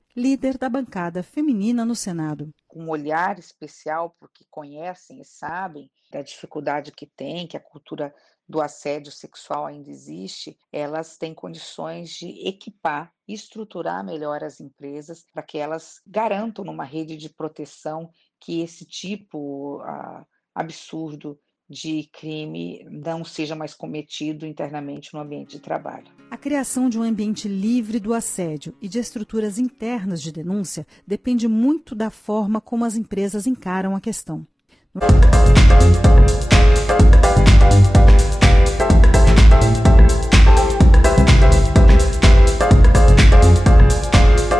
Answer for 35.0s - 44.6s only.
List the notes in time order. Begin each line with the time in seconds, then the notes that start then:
Already playing: F4 C5
35.00 G#4 C5 D5 F5
35.09 F1, kick, closed hi-hat, shaker
35.16 D5
35.23 cross-stick, closed hi-hat
35.33 G#4 C5 D5 F5, kick, cross-stick, open hi-hat, shaker
35.46 F1, closed hi-hat, shaker
35.57 kick, clap, closed hi-hat, shaker
35.64 G#5
35.70 G#4 C5 D5 F5, closed hi-hat
35.80 F2, open hi-hat, shaker
35.94 closed hi-hat, shaker
36.04 G#4 C5 D5 F5, kick, closed hi-hat, shaker
36.18 F1, cross-stick
36.28 open hi-hat, shaker
36.42 closed hi-hat, shaker
36.52 D1 G#4 C5 D5 F5, kick, clap, closed hi-hat, shaker
36.76 open hi-hat, shaker
36.89 G#4 C5 D5 F5, closed hi-hat, shaker
36.99 G1, kick, closed hi-hat, shaker
37.13 B4, cross-stick, closed hi-hat
37.18 G5
37.23 G4 B4 D5 F5, cross-stick, open hi-hat, shaker
37.37 G1, closed hi-hat, shaker
37.47 kick, clap, closed hi-hat, shaker
37.61 G4 B4 D5 F5, closed hi-hat
37.71 G2, open hi-hat, shaker
37.85 closed hi-hat, shaker
37.95 G4 B4 D5 F5, kick, closed hi-hat, shaker
38.08 G1, cross-stick, clap
38.19 open hi-hat, shaker
38.32 closed hi-hat, shaker
38.42 F1 G4 B4 D5 F5, kick, clap, closed hi-hat, shaker
38.66 E4, open hi-hat, shaker
38.80 G4 A4 C5 E5, closed hi-hat, shaker
38.90 A1 A4, kick, closed hi-hat, shaker
39.04 cross-stick, closed hi-hat
39.14 G4 A4 C5 E5, kick, cross-stick, open hi-hat, shaker
39.27 A1, clap, closed hi-hat, shaker
39.38 kick, clap, closed hi-hat, shaker
39.51 G4 A4 C5 E5, closed hi-hat
39.62 A2, open hi-hat, shaker
39.75 closed hi-hat, shaker
39.85 G4 A4 C5 E5, kick, closed hi-hat, shaker
39.99 A1, cross-stick
40.09 open hi-hat, shaker
40.23 closed hi-hat, shaker
40.33 G1, kick, clap, closed hi-hat, shaker
40.46 G4 A4 C5 A5
40.57 G4 A4 C5 G5, open hi-hat, shaker
40.70 closed hi-hat, shaker
40.80 C2, kick, closed hi-hat, shaker
40.94 cross-stick, closed hi-hat
41.04 G4 B4 C5 E5, cross-stick, open hi-hat, shaker
41.18 C2, closed hi-hat, shaker
41.28 kick, clap, closed hi-hat, shaker
41.42 G4 B4 C5 E5, closed hi-hat
41.52 G1, open hi-hat, shaker
41.65 closed hi-hat, shaker
41.76 G4 B4 C5 E5, kick, closed hi-hat, shaker
41.89 C2, cross-stick, clap
42.00 open hi-hat, shaker
42.13 closed hi-hat, shaker
42.23 G1 G4 B4 C5 E5, kick, clap, closed hi-hat, shaker
42.47 F4, open hi-hat, shaker
42.61 G#4 C5 D5 F5, closed hi-hat, shaker
42.68 F1 G#5, kick, closed hi-hat, shaker
42.84 cross-stick, closed hi-hat
42.94 G#4 C5 D5 F5, kick, cross-stick, open hi-hat, shaker
43.08 F1, closed hi-hat, shaker
43.18 kick, clap, closed hi-hat, shaker
43.32 G#4 C5 D5 F5, closed hi-hat
43.42 F2, open hi-hat, shaker
43.56 closed hi-hat, shaker
43.66 G#4 C5 D5 F5, kick, closed hi-hat, shaker
43.80 F1, cross-stick
43.90 open hi-hat, shaker
44.04 closed hi-hat, shaker
44.14 D1 G#4 C5 D5 F5, kick, clap, closed hi-hat, shaker
44.38 open hi-hat, shaker
44.51 G#4 C5 D5 F5, closed hi-hat, shaker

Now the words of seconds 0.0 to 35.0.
líder da bancada feminina no Senado. Com um olhar especial, porque conhecem e sabem da dificuldade que tem, que a cultura do assédio sexual ainda existe, elas têm condições de equipar estruturar melhor as empresas para que elas garantam numa rede de proteção que esse tipo uh, absurdo de crime não seja mais cometido internamente no ambiente de trabalho. A criação de um ambiente livre do assédio e de estruturas internas de denúncia depende muito da forma como as empresas encaram a questão. No